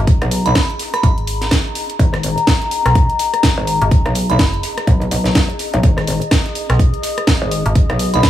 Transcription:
0.00 0.19 G#1 loud
0.00 8.29 G#4 medium
0.00 8.29 D#5 loud
0.00 6.23 A#5 medium
0.07 kick loud
0.07 closed hi-hat medium
0.22 0.54 B1 loud
0.22 cross-stick medium
0.22 closed hi-hat soft
0.31 closed hi-hat medium
0.31 open hi-hat loud
0.46 0.52 B5 medium
0.46 closed hi-hat medium
0.55 0.65 B5 medium
0.55 kick loud
0.55 snare loud
0.55 closed hi-hat medium
0.70 closed hi-hat soft
0.79 snare medium
0.79 closed hi-hat medium
0.79 open hi-hat loud
0.94 1.00 B5 medium
0.94 cross-stick medium
0.94 snare soft
0.94 closed hi-hat medium
1.03 1.50 G#1 medium
1.03 1.13 B5 medium
1.03 kick loud
1.03 closed hi-hat medium
1.18 closed hi-hat soft
1.27 closed hi-hat medium
1.27 open hi-hat loud
1.42 snare soft
1.42 closed hi-hat medium
1.51 kick loud
1.51 snare loud
1.51 closed hi-hat medium
1.51 closed hi-hat loud
1.75 snare soft
1.75 closed hi-hat medium
1.75 open hi-hat loud
1.90 closed hi-hat medium
1.99 2.35 G#1 loud
1.99 kick loud
1.99 closed hi-hat medium
1.99 closed hi-hat loud
2.14 cross-stick medium
2.14 snare soft
2.14 closed hi-hat soft
2.23 closed hi-hat medium
2.23 open hi-hat loud
2.37 closed hi-hat soft
2.37 closed hi-hat medium
2.47 kick loud
2.47 snare loud
2.47 closed hi-hat medium
2.62 snare soft
2.62 closed hi-hat soft
2.71 closed hi-hat medium
2.71 open hi-hat loud
2.86 3.07 B1 loud
2.86 cross-stick medium
2.86 snare soft
2.86 closed hi-hat medium
2.95 kick loud
2.95 closed hi-hat medium
3.10 closed hi-hat soft
3.19 snare medium
3.19 closed hi-hat medium
3.19 open hi-hat loud
3.34 cross-stick medium
3.34 closed hi-hat medium
3.43 kick loud
3.43 snare loud
3.43 closed hi-hat medium
3.43 closed hi-hat loud
3.58 3.79 G#1 loud
3.67 closed hi-hat medium
3.67 open hi-hat loud
3.82 4.03 G#1 loud
3.82 closed hi-hat medium
3.91 kick loud
3.91 closed hi-hat medium
4.06 4.38 B1 loud
4.06 cross-stick medium
4.06 closed hi-hat soft
4.15 closed hi-hat medium
4.15 open hi-hat loud
4.30 4.36 B5 medium
4.30 closed hi-hat soft
4.39 4.62 F#1 loud
4.39 4.49 B5 medium
4.39 kick loud
4.39 snare loud
4.39 closed hi-hat medium
4.54 closed hi-hat soft
4.63 snare medium
4.63 closed hi-hat medium
4.63 open hi-hat loud
4.77 cross-stick medium
4.77 snare soft
4.77 closed hi-hat soft
4.87 5.10 B1 loud
4.87 kick loud
4.87 closed hi-hat medium
5.02 closed hi-hat soft
5.11 5.47 B1 medium
5.11 closed hi-hat medium
5.11 open hi-hat loud
5.25 snare soft
5.25 closed hi-hat medium
5.35 kick loud
5.35 snare loud
5.35 closed hi-hat medium
5.50 closed hi-hat soft
5.59 snare soft
5.59 closed hi-hat medium
5.59 open hi-hat loud
5.74 5.82 B1 loud
5.74 closed hi-hat soft
5.83 6.19 G#1 loud
5.83 kick loud
5.83 closed hi-hat medium
5.83 closed hi-hat loud
5.98 cross-stick medium
5.98 snare soft
5.98 closed hi-hat soft
6.07 closed hi-hat medium
6.07 open hi-hat loud
6.20 8.29 D#6 medium
6.20 closed hi-hat soft
6.20 closed hi-hat medium
6.31 kick loud
6.31 snare loud
6.31 closed hi-hat medium
6.46 snare medium
6.46 closed hi-hat soft
6.55 closed hi-hat medium
6.55 open hi-hat loud
6.69 6.91 B1 loud
6.69 cross-stick medium
6.69 snare medium
6.69 closed hi-hat soft
6.79 kick loud
6.79 closed hi-hat medium
6.94 closed hi-hat soft
7.02 snare medium
7.02 closed hi-hat medium
7.02 open hi-hat loud
7.18 cross-stick medium
7.18 closed hi-hat soft
7.27 kick loud
7.27 snare loud
7.27 closed hi-hat medium
7.42 7.63 G#1 medium
7.51 closed hi-hat medium
7.51 open hi-hat loud
7.66 7.87 G#1 loud
7.66 closed hi-hat medium
7.75 kick loud
7.75 closed hi-hat medium
7.90 8.22 B1 loud
7.90 cross-stick medium
7.90 closed hi-hat soft
7.99 closed hi-hat medium
7.99 open hi-hat loud
8.14 8.20 B5 medium
8.14 closed hi-hat medium
8.23 8.29 B5 medium
8.23 kick loud
8.23 snare loud
8.23 closed hi-hat medium

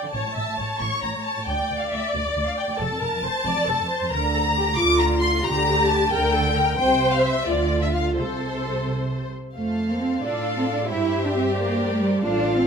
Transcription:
0.00 0.08 D3 soft
0.00 0.14 G5 medium
0.12 0.18 A1 medium
0.12 0.19 A2 medium
0.12 0.36 C#5 medium
0.12 0.79 A5 medium
0.26 0.30 A2 soft
0.36 0.41 A1 soft
0.36 0.41 A2 soft
0.36 0.58 E5 soft
0.48 0.52 A2 medium
0.58 0.63 A1 soft
0.58 0.64 A2 soft
0.58 1.46 C#5 medium
0.80 0.85 A1 medium
0.80 0.85 A2 medium
0.80 1.03 C#6 medium
0.92 0.97 A2 soft
1.02 1.07 A1 soft
1.02 1.08 A2 soft
1.02 1.10 A#5 medium
1.02 1.25 A#5 medium
1.15 1.19 A2 medium
1.24 1.47 A5 medium
1.24 1.48 A5 medium
1.37 1.42 A2 soft
1.46 1.52 D2 medium
1.46 2.79 D5 medium
1.46 1.80 G5 medium
1.46 1.81 G5 medium
1.60 1.64 D2 soft
1.70 1.74 D2 soft
1.70 1.75 D2 soft
1.81 1.86 D2 medium
1.81 1.92 F5 soft
1.91 1.97 D2 soft
1.91 2.13 E5 medium
1.91 2.14 E5 medium
2.13 2.18 D2 medium
2.13 2.19 D2 medium
2.13 2.46 D5 medium
2.26 2.30 D2 soft
2.36 2.40 D2 soft
2.36 2.41 D2 soft
2.46 2.51 D2 medium
2.46 2.58 F5 medium
2.46 2.52 F5 medium
2.58 2.80 G5 medium
2.58 2.66 G5 medium
2.68 2.73 D2 soft
2.79 2.84 F1 medium
2.79 2.84 F2 medium
2.79 3.01 A4 medium
2.79 4.09 A5 medium
2.79 4.12 A5 medium
2.91 2.95 F2 soft
3.01 3.06 F1 soft
3.01 3.06 F2 soft
3.01 3.23 A#4 medium
3.12 3.17 F2 medium
3.23 3.27 F1 soft
3.23 3.27 F2 soft
3.23 3.46 C5 medium
3.45 3.50 F1 medium
3.45 3.50 F2 medium
3.45 3.68 D5 medium
3.57 3.61 F2 soft
3.67 3.72 F1 medium
3.67 3.73 F2 soft
3.67 3.89 A4 medium
3.79 3.84 F2 medium
3.89 4.11 C5 medium
4.01 4.06 F2 soft
4.11 4.70 D2 medium
4.11 4.71 D3 medium
4.11 4.34 A#4 medium
4.11 4.76 A#5 medium
4.11 4.77 A#5 medium
4.34 4.42 A4 medium
4.56 4.78 G4 medium
4.76 5.37 D2 medium
4.76 5.37 D3 medium
4.76 5.43 F4 medium
4.76 4.99 D6 loud
4.76 5.00 D6 medium
4.99 5.07 A#5 medium
4.99 5.22 A#5 medium
5.21 5.44 C6 medium
5.21 5.29 C6 medium
5.44 6.04 D2 medium
5.44 6.04 D3 medium
5.44 6.12 G4 medium
5.44 5.88 A#5 medium
5.44 5.90 A#5 medium
5.88 6.11 A5 medium
5.88 6.12 A5 medium
6.12 6.71 D2 medium
6.12 6.72 D3 medium
6.12 6.34 A#4 medium
6.12 6.78 G5 medium
6.12 6.77 G5 medium
6.33 6.56 A4 medium
6.56 6.79 A#4 medium
6.78 7.44 C2 medium
6.78 7.44 C3 medium
6.78 7.46 C5 medium
6.78 7.12 G5 medium
7.12 7.17 F5 medium
7.12 7.25 F5 medium
7.25 7.48 E5 medium
7.25 7.47 E5 medium
7.47 8.16 D2 medium
7.47 8.16 D3 medium
7.47 8.16 F4 medium
7.47 7.82 D5 medium
7.82 7.87 E5 medium
7.82 7.95 E5 medium
7.93 8.16 F5 medium
7.93 8.04 F5 medium
8.16 9.36 C2 medium
8.16 9.36 C3 medium
8.16 9.21 A4 medium
8.16 9.30 C5 medium
8.16 9.32 C5 medium
9.56 10.19 F2 soft
9.56 9.87 A3 medium
9.56 10.19 A4 soft
9.56 10.19 C5 soft
9.56 10.20 F5 soft
9.90 10.01 A#3 medium
10.01 10.23 C4 medium
10.22 10.91 A2 soft
10.22 10.56 D4 medium
10.22 10.90 F4 soft
10.22 10.86 A4 medium
10.22 10.90 D5 soft
10.22 10.90 F5 soft
10.58 10.62 C4 medium
10.68 10.90 D4 medium
10.90 12.24 G2 medium
10.90 11.23 E4 medium
10.90 12.24 G4 medium
10.90 11.57 G4 soft
10.90 12.24 C5 soft
10.90 11.55 E5 soft
11.25 11.35 D4 medium
11.36 11.44 C4 medium
11.57 11.90 A#3 medium
11.57 12.23 A#4 medium
11.57 12.24 D5 medium
11.91 12.01 A3 medium
12.01 12.23 G3 medium
12.23 12.67 A1 medium
12.23 12.57 D4 medium
12.23 12.67 F4 medium
12.23 12.67 A4 medium
12.23 12.67 C5 medium
12.23 12.67 F5 medium
12.57 12.67 C4 medium

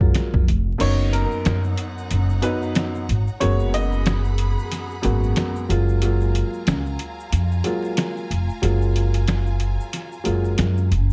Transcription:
0.00 0.42 F#3 medium
0.00 0.43 G#3 medium
0.00 0.43 A#3 medium
0.00 0.43 F4 loud
0.00 kick loud
0.15 snare loud
0.15 snare medium
0.15 closed hi-hat loud
0.34 0.46 F2 medium
0.34 kick loud
0.48 0.76 F1 loud
0.48 closed hi-hat medium
0.78 1.24 F#1 loud
0.78 2.31 F#2 loud
0.78 2.32 A#3 medium
0.78 2.32 B3 medium
0.78 2.32 C#4 medium
0.78 2.33 D#4 loud
0.78 3.39 D#4 medium
0.78 3.39 C#5 medium
0.78 1.10 C#5 loud
0.78 3.39 F#5 medium
0.78 3.39 A#5 medium
0.78 closed hi-hat medium
0.78 crash loud
0.78 shaker medium
0.99 shaker medium
1.13 1.61 A#4 medium
1.13 closed hi-hat medium
1.13 shaker medium
1.31 shaker medium
1.45 1.73 F#2 medium
1.45 snare loud
1.45 snare medium
1.45 closed hi-hat medium
1.45 shaker medium
1.64 shaker soft
1.78 closed hi-hat medium
1.98 shaker medium
2.11 2.39 F#1 loud
2.11 closed hi-hat medium
2.11 shaker medium
2.29 shaker soft
2.42 3.04 F#2 medium
2.42 3.04 F#3 medium
2.42 3.04 B3 medium
2.42 3.04 C#4 medium
2.42 3.05 D#4 loud
2.42 2.73 B4 medium
2.42 closed hi-hat medium
2.42 shaker soft
2.62 shaker soft
2.75 snare loud
2.75 snare medium
2.75 closed hi-hat loud
2.75 shaker medium
2.95 shaker soft
3.09 3.25 G#1 medium
3.09 closed hi-hat medium
3.27 shaker medium
3.40 4.54 F#1 loud
3.40 4.93 F#2 medium
3.40 4.93 G#3 medium
3.40 4.93 A#3 medium
3.40 4.94 B3 medium
3.40 4.94 F#4 loud
3.40 5.67 G#4 medium
3.40 3.70 C#5 medium
3.40 5.67 F#5 medium
3.40 11.12 A#5 medium
3.40 5.67 B5 medium
3.40 closed hi-hat medium
3.40 shaker medium
3.60 shaker medium
3.74 4.22 D#5 medium
3.74 closed hi-hat medium
3.74 shaker medium
3.92 shaker soft
4.06 snare loud
4.06 closed hi-hat medium
4.06 shaker medium
4.25 shaker soft
4.38 closed hi-hat medium
4.59 shaker medium
4.72 snare soft
4.72 closed hi-hat medium
4.72 shaker medium
4.91 shaker soft
5.02 5.32 G#1 medium
5.02 5.64 F#2 medium
5.02 5.64 G#3 medium
5.02 5.65 A#3 medium
5.02 5.65 B3 medium
5.02 5.65 F#4 loud
5.02 closed hi-hat medium
5.02 shaker soft
5.24 shaker soft
5.36 snare loud
5.36 snare medium
5.36 closed hi-hat loud
5.36 shaker medium
5.56 shaker soft
5.69 6.41 F#1 loud
5.69 6.00 F#3 medium
5.69 6.00 G#3 medium
5.69 6.00 A#3 medium
5.69 6.01 F4 loud
5.69 11.12 F4 medium
5.69 11.12 F5 medium
5.69 11.12 G#5 medium
5.69 closed hi-hat medium
5.89 shaker medium
6.02 7.54 F#3 medium
6.02 7.55 G#3 medium
6.02 7.55 A#3 medium
6.02 7.55 F4 loud
6.02 closed hi-hat medium
6.02 shaker medium
6.21 shaker medium
6.35 closed hi-hat medium
6.35 shaker medium
6.53 shaker soft
6.67 6.95 C#2 loud
6.67 snare loud
6.67 closed hi-hat medium
6.67 shaker medium
6.86 shaker soft
6.99 closed hi-hat medium
7.20 shaker medium
7.32 7.60 F2 loud
7.32 closed hi-hat medium
7.32 shaker medium
7.52 shaker soft
7.64 8.25 F#3 medium
7.64 8.26 G#3 medium
7.64 8.26 A#3 medium
7.64 8.27 F4 loud
7.64 closed hi-hat medium
7.64 shaker soft
7.84 shaker soft
7.97 snare loud
7.97 snare medium
7.97 closed hi-hat loud
7.97 shaker medium
8.17 shaker soft
8.31 8.46 F1 medium
8.31 closed hi-hat medium
8.49 shaker medium
8.62 9.76 F#1 loud
8.62 10.15 F#3 medium
8.62 10.15 G#3 medium
8.62 10.15 A#3 medium
8.62 10.16 F4 loud
8.62 closed hi-hat medium
8.62 shaker medium
8.82 shaker medium
8.96 closed hi-hat medium
8.96 shaker medium
9.14 closed hi-hat medium
9.14 shaker soft
9.28 snare loud
9.28 snare medium
9.28 closed hi-hat medium
9.28 shaker medium
9.47 shaker soft
9.60 closed hi-hat medium
9.60 shaker medium
9.81 shaker medium
9.93 snare soft
9.93 closed hi-hat medium
9.93 shaker medium
10.12 shaker medium
10.24 10.54 F#1 medium
10.24 10.86 F#3 medium
10.24 10.86 G#3 medium
10.24 10.86 A#3 medium
10.24 10.87 F4 loud
10.24 closed hi-hat medium
10.24 shaker soft
10.45 shaker soft
10.58 10.93 F#2 loud
10.58 snare loud
10.58 snare medium
10.58 closed hi-hat loud
10.58 shaker medium
10.77 shaker soft
10.91 11.12 F#1 loud
10.91 closed hi-hat medium
10.91 shaker soft

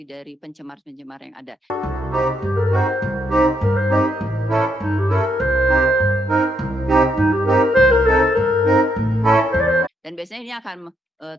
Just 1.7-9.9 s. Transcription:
1.70 1.81 F#4 medium
1.83 2.19 C2 loud
2.12 2.27 C4 medium
2.12 2.28 D#4 medium
2.12 2.28 G4 medium
2.41 2.78 G2 medium
2.41 2.58 G4 medium
2.56 2.67 A4 medium
2.56 2.61 A#4 medium
2.65 2.77 A#4 medium
2.71 2.87 C4 medium
2.71 2.87 D#4 medium
2.71 2.87 F#4 medium
2.71 3.03 C5 medium
3.02 3.38 C2 loud
3.30 3.46 C4 medium
3.30 3.46 D#4 medium
3.30 3.46 G4 medium
3.61 3.97 G2 loud
3.61 3.78 A#4 medium
3.76 3.94 C5 medium
3.90 4.05 C4 medium
3.90 4.06 D#4 medium
3.90 4.06 G4 medium
3.90 4.22 D#5 medium
4.21 4.56 A1 loud
4.49 4.65 C#4 medium
4.49 4.65 E4 medium
4.49 4.65 A4 medium
4.80 5.16 G2 loud
4.80 5.00 D#4 medium
4.98 5.10 G4 medium
5.09 5.25 C#4 medium
5.09 5.25 E4 medium
5.09 5.25 A4 medium
5.09 5.42 A#4 medium
5.40 5.75 C2 loud
5.40 6.29 C5 loud
5.69 5.84 C4 medium
5.69 5.84 D#4 medium
5.69 5.84 G4 medium
6.00 6.35 G2 medium
6.28 6.43 C4 medium
6.28 6.44 D#4 medium
6.28 6.44 A#4 medium
6.59 6.94 C2 loud
6.88 7.03 C4 medium
6.88 7.03 D#4 medium
6.88 7.03 G4 loud
7.16 7.53 G2 loud
7.16 7.34 D#4 medium
7.32 7.45 G4 medium
7.46 7.62 C4 medium
7.46 7.62 D#4 medium
7.46 7.62 G4 medium
7.46 7.74 A#4 medium
7.74 8.12 C2 loud
7.74 7.93 C5 loud
7.91 8.08 A#4 loud
8.06 8.22 C4 medium
8.06 8.22 D#4 medium
8.06 8.34 A4 loud
8.06 8.22 A4 medium
8.35 8.72 G2 loud
8.35 8.91 A#4 loud
8.65 8.80 C4 medium
8.65 8.80 D#4 medium
8.65 8.81 A#4 medium
8.96 9.31 A1 loud
9.24 9.39 C#4 medium
9.24 9.39 E4 medium
9.24 9.39 A4 loud
9.53 9.87 E2 medium
9.53 9.62 C5 loud
9.60 9.69 D5 medium
9.67 9.83 C5 loud
9.83 9.87 C#4 medium
9.83 9.87 E4 medium
9.83 9.87 F#4 medium
9.83 9.87 D5 loud

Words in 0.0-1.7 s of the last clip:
dari pencemar-pencemar yang ada.